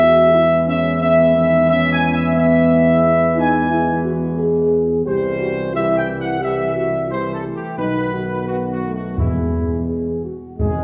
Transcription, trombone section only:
0.00 4.90 E3 medium
0.00 4.90 G#3 medium
5.07 5.71 E3 medium
5.07 5.71 G3 medium
5.73 6.38 E3 medium
5.73 6.38 G3 medium
6.42 7.06 E3 medium
6.42 7.06 G3 medium
7.11 7.74 E3 medium
7.11 7.42 G3 medium
7.44 7.78 A3 medium
7.79 8.46 D#3 medium
7.79 8.44 B3 medium
8.48 9.14 D#3 medium
8.48 8.80 B3 soft
8.84 9.16 A3 soft
9.17 10.21 E3 soft
9.17 10.21 G#3 soft
10.58 10.84 G#3 medium

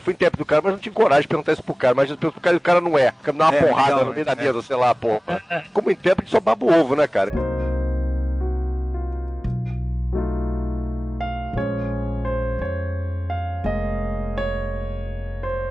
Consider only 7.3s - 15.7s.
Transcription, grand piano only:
7.33 9.44 F#3 soft
7.33 9.44 A#3 soft
7.33 9.45 C4 soft
7.33 9.06 C5 medium
7.38 9.46 D#4 soft
8.40 9.23 F#4 soft
8.94 9.68 F4 soft
10.13 11.54 F#3 soft
10.13 11.55 A3 soft
10.13 11.55 D#4 soft
10.18 11.56 F4 soft
11.21 11.56 F5 medium
11.56 15.70 F3 soft
11.56 13.62 G#3 soft
11.56 15.70 C#4 soft
11.56 12.22 C#5 medium
12.25 12.61 C5 medium
12.62 13.33 C#5 medium
13.30 13.65 F5 medium
13.64 15.70 G#3 soft
13.64 15.70 A#3 soft
13.64 14.31 D#5 medium
14.38 15.44 C#5 medium
15.43 15.70 C5 medium

